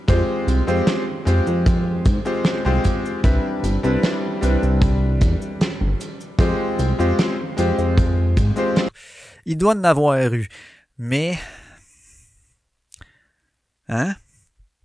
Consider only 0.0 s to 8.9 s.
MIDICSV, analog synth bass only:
0, 0, Header, 1, 2, 480
1, 0, Start_track
1, 0, Tempo, 789474
1, 49, Time_signature, 4, 2, 24, 8
1, 5403, End_track
2, 0, Start_track
2, 0, Title_t, "Analog synth bass"
2, 0, Program_c, 0, 38
2, 51, Note_on_c, 0, 41, 105
2, 136, Note_off_c, 0, 41, 0
2, 289, Note_on_c, 0, 36, 97
2, 374, Note_off_c, 0, 36, 0
2, 412, Note_on_c, 0, 41, 93
2, 494, Note_off_c, 0, 41, 0
2, 769, Note_on_c, 0, 41, 81
2, 855, Note_off_c, 0, 41, 0
2, 892, Note_on_c, 0, 41, 87
2, 1251, Note_on_c, 0, 44, 102
2, 1260, Note_off_c, 0, 41, 0
2, 1335, Note_off_c, 0, 44, 0
2, 1613, Note_on_c, 0, 36, 86
2, 1694, Note_off_c, 0, 36, 0
2, 1969, Note_on_c, 0, 36, 106
2, 2055, Note_off_c, 0, 36, 0
2, 2209, Note_on_c, 0, 31, 99
2, 2294, Note_off_c, 0, 31, 0
2, 2332, Note_on_c, 0, 36, 97
2, 2414, Note_off_c, 0, 36, 0
2, 2690, Note_on_c, 0, 36, 81
2, 2775, Note_off_c, 0, 36, 0
2, 2813, Note_on_c, 0, 36, 89
2, 3172, Note_on_c, 0, 40, 99
2, 3181, Note_off_c, 0, 36, 0
2, 3256, Note_off_c, 0, 40, 0
2, 3533, Note_on_c, 0, 31, 87
2, 3614, Note_off_c, 0, 31, 0
2, 3883, Note_on_c, 0, 41, 108
2, 3972, Note_off_c, 0, 41, 0
2, 4130, Note_on_c, 0, 36, 99
2, 4215, Note_off_c, 0, 36, 0
2, 4252, Note_on_c, 0, 41, 93
2, 4334, Note_off_c, 0, 41, 0
2, 4609, Note_on_c, 0, 41, 81
2, 4695, Note_off_c, 0, 41, 0
2, 4732, Note_on_c, 0, 41, 91
2, 5090, Note_on_c, 0, 44, 97
2, 5099, Note_off_c, 0, 41, 0
2, 5175, Note_off_c, 0, 44, 0
2, 5403, End_track
0, 0, End_of_file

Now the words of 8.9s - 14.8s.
il doit en avoir eu. Mais... Hein?